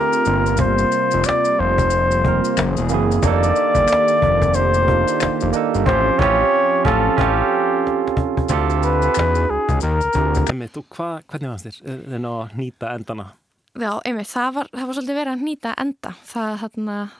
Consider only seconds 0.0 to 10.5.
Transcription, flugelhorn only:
0, 0, Header, 1, 2, 480
1, 0, Start_track
1, 0, Key_signature, -2, "minor"
1, 0, Tempo, 659341
1, 425, Time_signature, 4, 2, 24, 8
1, 7648, End_track
2, 0, Start_track
2, 0, Title_t, "Flugelhorn"
2, 0, Program_c, 0, 56
2, 0, Note_on_c, 0, 70, 95
2, 404, Note_off_c, 0, 70, 0
2, 438, Note_on_c, 0, 72, 90
2, 920, Note_on_c, 0, 74, 97
2, 931, Note_off_c, 0, 72, 0
2, 1162, Note_on_c, 0, 72, 92
2, 1173, Note_off_c, 0, 74, 0
2, 2113, Note_off_c, 0, 72, 0
2, 2355, Note_on_c, 0, 74, 111
2, 3312, Note_on_c, 0, 72, 103
2, 3323, Note_off_c, 0, 74, 0
2, 4029, Note_off_c, 0, 72, 0
2, 4271, Note_on_c, 0, 72, 103
2, 4502, Note_on_c, 0, 73, 115
2, 4513, Note_off_c, 0, 72, 0
2, 4983, Note_off_c, 0, 73, 0
2, 4987, Note_on_c, 0, 69, 97
2, 5232, Note_on_c, 0, 67, 85
2, 5243, Note_off_c, 0, 69, 0
2, 5948, Note_off_c, 0, 67, 0
2, 6437, Note_on_c, 0, 71, 93
2, 6918, Note_on_c, 0, 68, 80
2, 6929, Note_off_c, 0, 71, 0
2, 7149, Note_off_c, 0, 68, 0
2, 7153, Note_on_c, 0, 70, 89
2, 7648, Note_off_c, 0, 70, 0
2, 7648, End_track
0, 0, End_of_file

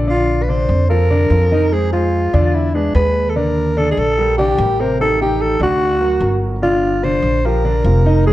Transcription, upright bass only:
0, 0, Header, 1, 2, 480
1, 0, Start_track
1, 0, Key_signature, -2, "major"
1, 0, Tempo, 408719
1, 93, Time_signature, 4, 2, 24, 8
1, 9775, End_track
2, 0, Start_track
2, 0, Title_t, "Upright bass"
2, 0, Program_c, 0, 32
2, 0, Note_on_c, 0, 34, 91
2, 740, Note_off_c, 0, 34, 0
2, 807, Note_on_c, 0, 41, 91
2, 1485, Note_off_c, 0, 41, 0
2, 1527, Note_on_c, 0, 41, 89
2, 2662, Note_off_c, 0, 41, 0
2, 2743, Note_on_c, 0, 40, 96
2, 3414, Note_off_c, 0, 40, 0
2, 3459, Note_on_c, 0, 39, 98
2, 4589, Note_off_c, 0, 39, 0
2, 4666, Note_on_c, 0, 34, 83
2, 5335, Note_off_c, 0, 34, 0
2, 5381, Note_on_c, 0, 33, 98
2, 6509, Note_off_c, 0, 33, 0
2, 6571, Note_on_c, 0, 38, 91
2, 7248, Note_off_c, 0, 38, 0
2, 7286, Note_on_c, 0, 31, 91
2, 8420, Note_off_c, 0, 31, 0
2, 8485, Note_on_c, 0, 34, 87
2, 9163, Note_off_c, 0, 34, 0
2, 9213, Note_on_c, 0, 29, 97
2, 9775, Note_off_c, 0, 29, 0
2, 9775, End_track
0, 0, End_of_file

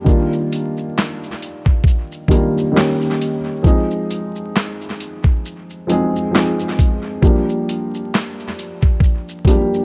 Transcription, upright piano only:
0, 0, Header, 1, 2, 480
1, 0, Start_track
1, 0, Key_signature, -3, "major"
1, 0, Tempo, 895522
1, 34, Time_signature, 4, 2, 24, 8
1, 5274, End_track
2, 0, Start_track
2, 0, Title_t, "Upright piano"
2, 0, Program_c, 0, 0
2, 0, Control_c, 0, 64, 127
2, 23, Note_on_c, 0, 51, 70
2, 30, Note_on_c, 0, 55, 70
2, 35, Note_on_c, 0, 58, 74
2, 40, Control_c, 0, 64, 0
2, 41, Note_on_c, 0, 62, 68
2, 49, Note_on_c, 0, 65, 83
2, 130, Control_c, 0, 64, 127
2, 673, Note_off_c, 0, 51, 0
2, 676, Note_off_c, 0, 55, 0
2, 679, Note_off_c, 0, 58, 0
2, 682, Note_off_c, 0, 62, 0
2, 686, Note_off_c, 0, 65, 0
2, 1227, Note_on_c, 0, 51, 70
2, 1234, Note_on_c, 0, 55, 79
2, 1240, Note_on_c, 0, 58, 82
2, 1247, Note_on_c, 0, 62, 68
2, 1253, Note_on_c, 0, 65, 81
2, 1401, Note_off_c, 0, 51, 0
2, 1404, Note_off_c, 0, 55, 0
2, 1407, Note_off_c, 0, 58, 0
2, 1410, Note_off_c, 0, 62, 0
2, 1413, Note_off_c, 0, 65, 0
2, 1457, Note_on_c, 0, 51, 77
2, 1464, Note_on_c, 0, 55, 71
2, 1469, Note_on_c, 0, 58, 71
2, 1477, Note_on_c, 0, 61, 74
2, 1481, Control_c, 0, 64, 0
2, 1483, Note_on_c, 0, 67, 78
2, 1578, Control_c, 0, 64, 127
2, 1792, Note_off_c, 0, 51, 0
2, 1796, Note_off_c, 0, 55, 0
2, 1798, Note_off_c, 0, 58, 0
2, 1802, Note_off_c, 0, 61, 0
2, 1805, Note_off_c, 0, 67, 0
2, 1944, Note_on_c, 0, 53, 78
2, 1950, Note_on_c, 0, 56, 68
2, 1957, Note_on_c, 0, 60, 62
2, 1961, Control_c, 0, 64, 0
2, 1963, Note_on_c, 0, 63, 79
2, 1969, Note_on_c, 0, 68, 79
2, 2039, Control_c, 0, 64, 127
2, 2593, Note_off_c, 0, 53, 0
2, 2596, Note_off_c, 0, 56, 0
2, 2600, Note_off_c, 0, 60, 0
2, 2603, Note_off_c, 0, 63, 0
2, 2606, Note_off_c, 0, 68, 0
2, 3146, Note_on_c, 0, 53, 79
2, 3152, Note_on_c, 0, 56, 69
2, 3158, Note_on_c, 0, 60, 76
2, 3164, Note_on_c, 0, 63, 65
2, 3171, Note_on_c, 0, 68, 93
2, 3320, Note_off_c, 0, 53, 0
2, 3323, Note_off_c, 0, 56, 0
2, 3326, Note_off_c, 0, 60, 0
2, 3329, Note_off_c, 0, 63, 0
2, 3333, Note_off_c, 0, 68, 0
2, 3382, Note_on_c, 0, 53, 75
2, 3389, Note_on_c, 0, 56, 65
2, 3395, Note_on_c, 0, 60, 61
2, 3401, Note_on_c, 0, 63, 68
2, 3408, Note_on_c, 0, 68, 84
2, 3715, Note_off_c, 0, 53, 0
2, 3718, Note_off_c, 0, 56, 0
2, 3721, Note_off_c, 0, 60, 0
2, 3724, Note_off_c, 0, 63, 0
2, 3728, Note_off_c, 0, 68, 0
2, 3869, Note_on_c, 0, 53, 88
2, 3874, Note_on_c, 0, 55, 73
2, 3880, Control_c, 0, 64, 0
2, 3881, Note_on_c, 0, 58, 75
2, 3887, Note_on_c, 0, 62, 71
2, 3894, Note_on_c, 0, 67, 77
2, 3966, Control_c, 0, 64, 127
2, 4516, Note_off_c, 0, 53, 0
2, 4518, Note_off_c, 0, 55, 0
2, 4522, Note_off_c, 0, 58, 0
2, 4525, Note_off_c, 0, 62, 0
2, 4528, Note_off_c, 0, 67, 0
2, 5066, Note_on_c, 0, 53, 73
2, 5073, Note_on_c, 0, 55, 79
2, 5079, Note_on_c, 0, 58, 67
2, 5085, Note_on_c, 0, 62, 67
2, 5091, Note_on_c, 0, 67, 85
2, 5240, Note_off_c, 0, 53, 0
2, 5244, Note_off_c, 0, 55, 0
2, 5247, Note_off_c, 0, 58, 0
2, 5249, Note_off_c, 0, 62, 0
2, 5253, Note_off_c, 0, 67, 0
2, 5274, End_track
0, 0, End_of_file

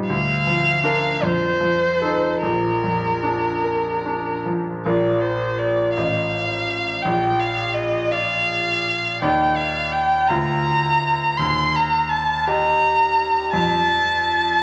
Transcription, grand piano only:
0, 0, Header, 1, 2, 480
1, 0, Start_track
1, 0, Key_signature, -2, "major"
1, 0, Tempo, 761421
1, 59, Time_signature, 6, 3, 24, 8
1, 1020, Tempo, 806452
1, 2940, Tempo, 729927
1, 5820, Tempo, 719424
1, 9421, End_track
2, 0, Start_track
2, 0, Title_t, "Grand piano"
2, 0, Program_c, 0, 0
2, 0, Control_c, 0, 64, 127
2, 0, Note_on_c, 0, 43, 27
2, 0, Note_on_c, 0, 55, 33
2, 0, Note_on_c, 0, 63, 34
2, 0, Note_on_c, 0, 72, 33
2, 61, Note_on_c, 0, 38, 43
2, 65, Note_off_c, 0, 55, 0
2, 67, Control_c, 0, 64, 0
2, 71, Note_off_c, 0, 63, 0
2, 71, Note_off_c, 0, 72, 0
2, 74, Note_off_c, 0, 43, 0
2, 184, Control_c, 0, 64, 127
2, 296, Note_on_c, 0, 53, 35
2, 527, Note_on_c, 0, 62, 29
2, 534, Note_on_c, 0, 70, 34
2, 678, Note_off_c, 0, 53, 0
2, 747, Note_off_c, 0, 62, 0
2, 751, Note_off_c, 0, 70, 0
2, 753, Note_off_c, 0, 38, 0
2, 775, Note_on_c, 0, 41, 39
2, 785, Control_c, 0, 64, 0
2, 875, Control_c, 0, 64, 127
2, 1013, Note_on_c, 0, 53, 37
2, 1257, Note_on_c, 0, 69, 32
2, 1258, Note_on_c, 0, 63, 29
2, 1398, Note_off_c, 0, 53, 0
2, 1474, Note_off_c, 0, 63, 0
2, 1474, Note_off_c, 0, 69, 0
2, 1477, Note_off_c, 0, 41, 0
2, 1500, Note_on_c, 0, 34, 40
2, 1510, Control_c, 0, 64, 0
2, 1633, Control_c, 0, 64, 127
2, 1745, Note_on_c, 0, 41, 25
2, 1981, Note_on_c, 0, 62, 28
2, 2127, Note_off_c, 0, 41, 0
2, 2222, Note_on_c, 0, 70, 24
2, 2367, Note_off_c, 0, 62, 0
2, 2472, Note_on_c, 0, 62, 24
2, 2613, Note_off_c, 0, 70, 0
2, 2712, Note_on_c, 0, 53, 26
2, 2855, Note_off_c, 0, 62, 0
2, 2918, Note_off_c, 0, 34, 0
2, 2941, Note_off_c, 0, 53, 0
2, 2947, Note_on_c, 0, 65, 30
2, 2948, Note_on_c, 0, 34, 44
2, 2951, Control_c, 0, 64, 0
2, 2951, Note_on_c, 0, 70, 31
2, 3073, Control_c, 0, 64, 127
2, 3650, Note_off_c, 0, 65, 0
2, 3652, Note_off_c, 0, 70, 0
2, 3656, Note_off_c, 0, 34, 0
2, 3681, Note_on_c, 0, 33, 36
2, 3681, Note_on_c, 0, 65, 26
2, 3683, Control_c, 0, 64, 0
2, 3683, Note_on_c, 0, 75, 25
2, 3772, Control_c, 0, 64, 127
2, 4367, Note_off_c, 0, 65, 0
2, 4368, Note_off_c, 0, 75, 0
2, 4372, Note_off_c, 0, 33, 0
2, 4391, Note_on_c, 0, 34, 44
2, 4401, Control_c, 0, 64, 0
2, 4484, Control_c, 0, 64, 127
2, 5090, Note_on_c, 0, 65, 28
2, 5095, Note_on_c, 0, 74, 32
2, 5791, Note_off_c, 0, 65, 0
2, 5793, Note_off_c, 0, 74, 0
2, 5796, Note_off_c, 0, 34, 0
2, 5817, Note_on_c, 0, 74, 35
2, 5818, Note_on_c, 0, 39, 47
2, 5819, Note_on_c, 0, 63, 31
2, 5833, Control_c, 0, 64, 0
2, 5949, Control_c, 0, 64, 127
2, 6516, Note_off_c, 0, 74, 0
2, 6517, Note_off_c, 0, 63, 0
2, 6521, Note_off_c, 0, 39, 0
2, 6536, Note_on_c, 0, 65, 32
2, 6536, Note_on_c, 0, 77, 30
2, 6537, Note_on_c, 0, 38, 42
2, 6558, Control_c, 0, 64, 0
2, 6646, Control_c, 0, 64, 127
2, 7239, Note_off_c, 0, 65, 0
2, 7239, Note_off_c, 0, 77, 0
2, 7244, Note_off_c, 0, 38, 0
2, 7265, Note_on_c, 0, 39, 53
2, 7283, Control_c, 0, 64, 0
2, 7401, Control_c, 0, 64, 127
2, 7988, Note_on_c, 0, 67, 37
2, 7992, Note_on_c, 0, 75, 36
2, 8677, Note_off_c, 0, 39, 0
2, 8679, Note_off_c, 0, 67, 0
2, 8681, Note_off_c, 0, 75, 0
2, 8695, Note_on_c, 0, 41, 50
2, 8717, Control_c, 0, 64, 0
2, 8835, Control_c, 0, 64, 127
2, 9421, Note_off_c, 0, 41, 0
2, 9421, End_track
0, 0, End_of_file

